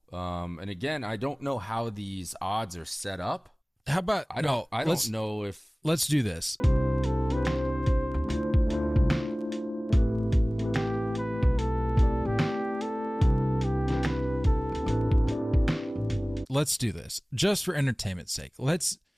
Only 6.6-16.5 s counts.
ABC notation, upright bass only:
X:1
M:4/4
L:1/16
Q:"Swing 16ths" 1/4=73
K:Am
V:1 name="Upright bass" clef=bass
C,,6- C,, D,, D,,3 C,, z4 | A,,,6- A,,, B,,,4 A,,, z4 | C,,6- C,, D,, A,,, A,,, A,,2 z A,,, G,,,2 |]